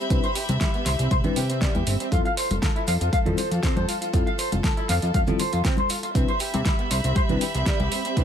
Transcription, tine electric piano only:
0, 0, Header, 1, 2, 480
1, 0, Start_track
1, 0, Key_signature, 0, "major"
1, 0, Tempo, 504202
1, 99, Time_signature, 4, 2, 24, 8
1, 7846, End_track
2, 0, Start_track
2, 0, Title_t, "Tine electric piano"
2, 0, Program_c, 0, 4
2, 95, Note_on_c, 0, 55, 73
2, 97, Note_on_c, 0, 60, 66
2, 100, Note_on_c, 0, 62, 66
2, 102, Note_on_c, 0, 64, 66
2, 104, Note_on_c, 0, 71, 80
2, 234, Note_off_c, 0, 55, 0
2, 235, Note_off_c, 0, 60, 0
2, 236, Note_off_c, 0, 62, 0
2, 238, Note_off_c, 0, 64, 0
2, 239, Note_off_c, 0, 71, 0
2, 1180, Note_on_c, 0, 55, 85
2, 1183, Note_on_c, 0, 60, 76
2, 1186, Note_on_c, 0, 62, 80
2, 1189, Note_on_c, 0, 64, 77
2, 1191, Note_on_c, 0, 71, 96
2, 1308, Note_off_c, 0, 55, 0
2, 1310, Note_off_c, 0, 60, 0
2, 1311, Note_off_c, 0, 62, 0
2, 1313, Note_off_c, 0, 64, 0
2, 1314, Note_off_c, 0, 71, 0
2, 2013, Note_on_c, 0, 55, 74
2, 2016, Note_on_c, 0, 60, 67
2, 2018, Note_on_c, 0, 64, 65
2, 2022, Note_on_c, 0, 65, 67
2, 2023, Note_on_c, 0, 69, 83
2, 2153, Note_off_c, 0, 55, 0
2, 2155, Note_off_c, 0, 60, 0
2, 2156, Note_off_c, 0, 64, 0
2, 2158, Note_off_c, 0, 65, 0
2, 2158, Note_off_c, 0, 69, 0
2, 3098, Note_on_c, 0, 55, 84
2, 3100, Note_on_c, 0, 60, 78
2, 3103, Note_on_c, 0, 64, 81
2, 3106, Note_on_c, 0, 65, 77
2, 3108, Note_on_c, 0, 69, 96
2, 3227, Note_off_c, 0, 55, 0
2, 3228, Note_off_c, 0, 60, 0
2, 3229, Note_off_c, 0, 64, 0
2, 3231, Note_off_c, 0, 65, 0
2, 3232, Note_off_c, 0, 69, 0
2, 3932, Note_on_c, 0, 55, 72
2, 3934, Note_on_c, 0, 60, 69
2, 3936, Note_on_c, 0, 64, 67
2, 3938, Note_on_c, 0, 65, 67
2, 3941, Note_on_c, 0, 69, 77
2, 4073, Note_off_c, 0, 55, 0
2, 4074, Note_off_c, 0, 60, 0
2, 4075, Note_off_c, 0, 64, 0
2, 4076, Note_off_c, 0, 65, 0
2, 4077, Note_off_c, 0, 69, 0
2, 5017, Note_on_c, 0, 55, 83
2, 5021, Note_on_c, 0, 60, 78
2, 5023, Note_on_c, 0, 64, 78
2, 5026, Note_on_c, 0, 65, 76
2, 5028, Note_on_c, 0, 69, 94
2, 5147, Note_off_c, 0, 55, 0
2, 5149, Note_off_c, 0, 60, 0
2, 5149, Note_off_c, 0, 64, 0
2, 5151, Note_off_c, 0, 65, 0
2, 5152, Note_off_c, 0, 69, 0
2, 5853, Note_on_c, 0, 55, 74
2, 5855, Note_on_c, 0, 60, 65
2, 5858, Note_on_c, 0, 62, 66
2, 5860, Note_on_c, 0, 64, 66
2, 5863, Note_on_c, 0, 71, 79
2, 5993, Note_off_c, 0, 55, 0
2, 5994, Note_off_c, 0, 60, 0
2, 5995, Note_off_c, 0, 62, 0
2, 5997, Note_off_c, 0, 64, 0
2, 5998, Note_off_c, 0, 71, 0
2, 6940, Note_on_c, 0, 55, 85
2, 6944, Note_on_c, 0, 60, 79
2, 6946, Note_on_c, 0, 62, 78
2, 6948, Note_on_c, 0, 64, 78
2, 6950, Note_on_c, 0, 71, 93
2, 7068, Note_off_c, 0, 55, 0
2, 7070, Note_off_c, 0, 60, 0
2, 7071, Note_off_c, 0, 62, 0
2, 7072, Note_off_c, 0, 64, 0
2, 7073, Note_off_c, 0, 71, 0
2, 7774, Note_on_c, 0, 55, 73
2, 7777, Note_on_c, 0, 60, 66
2, 7779, Note_on_c, 0, 62, 67
2, 7781, Note_on_c, 0, 64, 67
2, 7785, Note_on_c, 0, 71, 78
2, 7846, Note_off_c, 0, 55, 0
2, 7846, Note_off_c, 0, 60, 0
2, 7846, Note_off_c, 0, 62, 0
2, 7846, Note_off_c, 0, 64, 0
2, 7846, Note_off_c, 0, 71, 0
2, 7846, End_track
0, 0, End_of_file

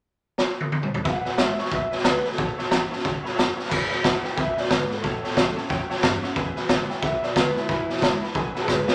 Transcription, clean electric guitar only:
0, 0, Header, 1, 2, 480
1, 0, Start_track
1, 0, Tempo, 331858
1, 1520, Time_signature, 4, 2, 24, 8
1, 12935, End_track
2, 0, Start_track
2, 0, Title_t, "Clean electric guitar"
2, 0, Program_c, 0, 27
2, 1520, Note_on_c, 0, 78, 82
2, 1988, Note_off_c, 0, 78, 0
2, 2016, Note_on_c, 0, 76, 84
2, 2295, Note_off_c, 0, 76, 0
2, 2312, Note_on_c, 0, 73, 83
2, 2486, Note_off_c, 0, 73, 0
2, 2496, Note_on_c, 0, 76, 80
2, 2791, Note_off_c, 0, 76, 0
2, 2791, Note_on_c, 0, 73, 88
2, 2966, Note_off_c, 0, 73, 0
2, 2977, Note_on_c, 0, 71, 96
2, 3288, Note_off_c, 0, 71, 0
2, 3288, Note_on_c, 0, 69, 91
2, 3740, Note_off_c, 0, 69, 0
2, 6160, Note_on_c, 0, 79, 85
2, 6332, Note_off_c, 0, 79, 0
2, 6367, Note_on_c, 0, 76, 91
2, 6633, Note_off_c, 0, 76, 0
2, 6642, Note_on_c, 0, 74, 86
2, 6840, Note_off_c, 0, 74, 0
2, 6840, Note_on_c, 0, 71, 78
2, 7109, Note_off_c, 0, 71, 0
2, 7133, Note_on_c, 0, 69, 89
2, 8048, Note_off_c, 0, 69, 0
2, 9981, Note_on_c, 0, 79, 89
2, 10153, Note_off_c, 0, 79, 0
2, 10159, Note_on_c, 0, 76, 90
2, 10445, Note_off_c, 0, 76, 0
2, 10466, Note_on_c, 0, 74, 82
2, 10640, Note_off_c, 0, 74, 0
2, 10646, Note_on_c, 0, 71, 95
2, 10928, Note_off_c, 0, 71, 0
2, 10933, Note_on_c, 0, 64, 92
2, 11863, Note_off_c, 0, 64, 0
2, 12379, Note_on_c, 0, 68, 89
2, 12390, Note_on_c, 0, 71, 97
2, 12552, Note_off_c, 0, 68, 0
2, 12561, Note_off_c, 0, 71, 0
2, 12570, Note_on_c, 0, 68, 69
2, 12578, Note_on_c, 0, 71, 86
2, 12836, Note_off_c, 0, 68, 0
2, 12847, Note_off_c, 0, 71, 0
2, 12857, Note_on_c, 0, 68, 68
2, 12865, Note_on_c, 0, 71, 85
2, 12935, Note_off_c, 0, 68, 0
2, 12935, Note_off_c, 0, 71, 0
2, 12935, End_track
0, 0, End_of_file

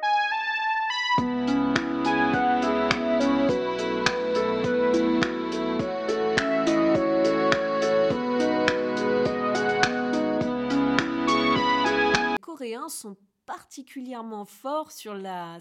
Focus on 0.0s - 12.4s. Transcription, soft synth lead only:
0, 0, Header, 1, 2, 480
1, 0, Start_track
1, 0, Key_signature, 4, "minor"
1, 0, Tempo, 576923
1, 981, Time_signature, 4, 2, 24, 8
1, 10289, End_track
2, 0, Start_track
2, 0, Title_t, "Soft synth lead"
2, 0, Program_c, 0, 80
2, 20, Note_on_c, 0, 80, 96
2, 261, Note_on_c, 0, 81, 100
2, 274, Note_off_c, 0, 80, 0
2, 741, Note_off_c, 0, 81, 0
2, 749, Note_on_c, 0, 83, 106
2, 968, Note_off_c, 0, 83, 0
2, 1710, Note_on_c, 0, 80, 113
2, 1946, Note_on_c, 0, 78, 120
2, 1959, Note_off_c, 0, 80, 0
2, 2189, Note_on_c, 0, 76, 105
2, 2201, Note_off_c, 0, 78, 0
2, 2660, Note_on_c, 0, 73, 94
2, 2673, Note_off_c, 0, 76, 0
2, 2904, Note_on_c, 0, 71, 108
2, 2917, Note_off_c, 0, 73, 0
2, 3863, Note_off_c, 0, 71, 0
2, 3866, Note_on_c, 0, 71, 92
2, 4550, Note_off_c, 0, 71, 0
2, 5301, Note_on_c, 0, 76, 102
2, 5549, Note_on_c, 0, 75, 90
2, 5561, Note_off_c, 0, 76, 0
2, 5788, Note_on_c, 0, 73, 107
2, 5800, Note_off_c, 0, 75, 0
2, 6747, Note_on_c, 0, 71, 106
2, 6760, Note_off_c, 0, 73, 0
2, 7703, Note_on_c, 0, 75, 116
2, 7716, Note_off_c, 0, 71, 0
2, 7942, Note_on_c, 0, 78, 112
2, 7955, Note_off_c, 0, 75, 0
2, 8421, Note_off_c, 0, 78, 0
2, 9378, Note_on_c, 0, 85, 104
2, 9603, Note_off_c, 0, 85, 0
2, 9613, Note_on_c, 0, 83, 117
2, 9854, Note_on_c, 0, 80, 111
2, 9866, Note_off_c, 0, 83, 0
2, 10289, Note_off_c, 0, 80, 0
2, 10289, End_track
0, 0, End_of_file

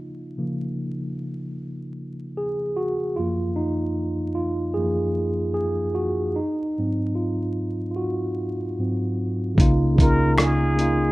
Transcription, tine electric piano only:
0, 0, Header, 1, 2, 480
1, 0, Start_track
1, 0, Key_signature, -5, "major"
1, 0, Tempo, 800000
1, 1908, Time_signature, 4, 2, 24, 8
1, 6667, End_track
2, 0, Start_track
2, 0, Title_t, "Tine electric piano"
2, 0, Program_c, 0, 4
2, 0, Control_c, 0, 64, 127
2, 0, Note_on_c, 0, 49, 47
2, 0, Note_on_c, 0, 53, 44
2, 0, Note_on_c, 0, 58, 54
2, 205, Note_off_c, 0, 49, 0
2, 208, Note_off_c, 0, 53, 0
2, 210, Note_off_c, 0, 58, 0
2, 228, Note_on_c, 0, 49, 49
2, 231, Note_on_c, 0, 53, 46
2, 233, Note_on_c, 0, 58, 54
2, 566, Note_off_c, 0, 49, 0
2, 568, Note_off_c, 0, 53, 0
2, 569, Note_off_c, 0, 58, 0
2, 1424, Note_on_c, 0, 68, 91
2, 1659, Note_on_c, 0, 66, 86
2, 1673, Note_off_c, 0, 68, 0
2, 1898, Note_on_c, 0, 65, 92
2, 1910, Note_on_c, 0, 42, 53
2, 1911, Note_off_c, 0, 66, 0
2, 1913, Note_on_c, 0, 53, 47
2, 1916, Note_on_c, 0, 58, 61
2, 1917, Control_c, 0, 64, 0
2, 2018, Control_c, 0, 64, 127
2, 2136, Note_on_c, 0, 63, 80
2, 2150, Note_off_c, 0, 65, 0
2, 2247, Note_off_c, 0, 42, 0
2, 2249, Note_off_c, 0, 53, 0
2, 2250, Note_off_c, 0, 58, 0
2, 2610, Note_on_c, 0, 65, 84
2, 2637, Note_off_c, 0, 63, 0
2, 2845, Note_on_c, 0, 68, 94
2, 2863, Note_on_c, 0, 42, 50
2, 2864, Note_on_c, 0, 53, 46
2, 2866, Note_off_c, 0, 65, 0
2, 2868, Note_on_c, 0, 58, 53
2, 3081, Note_off_c, 0, 42, 0
2, 3082, Note_off_c, 0, 53, 0
2, 3084, Note_off_c, 0, 58, 0
2, 3317, Note_off_c, 0, 68, 0
2, 3324, Note_on_c, 0, 68, 91
2, 3567, Note_on_c, 0, 66, 88
2, 3584, Note_off_c, 0, 68, 0
2, 3814, Note_on_c, 0, 63, 83
2, 3825, Note_off_c, 0, 66, 0
2, 3835, Control_c, 0, 64, 0
2, 3959, Control_c, 0, 64, 127
2, 4069, Note_on_c, 0, 44, 49
2, 4073, Note_on_c, 0, 54, 44
2, 4074, Note_on_c, 0, 60, 56
2, 4291, Note_on_c, 0, 65, 73
2, 4316, Note_off_c, 0, 63, 0
2, 4407, Note_off_c, 0, 44, 0
2, 4409, Note_off_c, 0, 54, 0
2, 4410, Note_off_c, 0, 60, 0
2, 4739, Note_off_c, 0, 65, 0
2, 4746, Note_on_c, 0, 65, 50
2, 4777, Note_on_c, 0, 66, 78
2, 4784, Note_off_c, 0, 65, 0
2, 5274, Note_on_c, 0, 44, 45
2, 5278, Note_on_c, 0, 54, 41
2, 5279, Note_on_c, 0, 60, 53
2, 5479, Note_off_c, 0, 66, 0
2, 5488, Note_off_c, 0, 44, 0
2, 5489, Note_off_c, 0, 54, 0
2, 5490, Note_off_c, 0, 60, 0
2, 5730, Note_on_c, 0, 49, 87
2, 5744, Note_on_c, 0, 58, 84
2, 5756, Control_c, 0, 64, 0
2, 5756, Note_on_c, 0, 63, 83
2, 5767, Note_on_c, 0, 65, 99
2, 5874, Control_c, 0, 64, 127
2, 5947, Note_off_c, 0, 49, 0
2, 5954, Note_off_c, 0, 58, 0
2, 5960, Note_off_c, 0, 63, 0
2, 5965, Note_off_c, 0, 65, 0
2, 5973, Note_on_c, 0, 49, 86
2, 5984, Note_on_c, 0, 58, 66
2, 5997, Note_on_c, 0, 63, 75
2, 6008, Note_on_c, 0, 65, 86
2, 6397, Note_off_c, 0, 49, 0
2, 6402, Note_off_c, 0, 58, 0
2, 6408, Note_off_c, 0, 63, 0
2, 6414, Note_off_c, 0, 65, 0
2, 6454, Note_on_c, 0, 49, 68
2, 6462, Note_on_c, 0, 58, 63
2, 6475, Note_on_c, 0, 63, 67
2, 6486, Note_on_c, 0, 65, 81
2, 6667, Note_off_c, 0, 49, 0
2, 6667, Note_off_c, 0, 58, 0
2, 6667, Note_off_c, 0, 63, 0
2, 6667, Note_off_c, 0, 65, 0
2, 6667, End_track
0, 0, End_of_file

